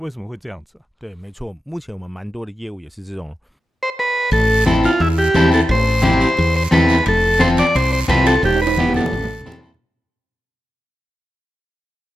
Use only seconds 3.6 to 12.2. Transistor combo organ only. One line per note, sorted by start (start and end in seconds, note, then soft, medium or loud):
3.83 3.90 C5 medium
3.99 4.30 B4 medium
4.33 4.64 A4 medium
4.85 5.02 F4 medium
5.01 5.08 E4 medium
5.18 5.50 G4 medium
5.54 5.61 A4 medium
5.71 6.55 C5 medium
6.56 6.64 C5 medium
6.73 7.05 B4 medium
7.08 7.43 A4 medium
7.41 7.48 C5 medium
7.59 7.76 D5 medium
7.76 7.91 C5 medium
7.93 8.00 C5 medium
8.10 8.26 B4 medium
8.27 8.43 A4 loud
8.45 8.60 G4 medium
8.62 8.93 B4 medium
8.96 9.60 A4 medium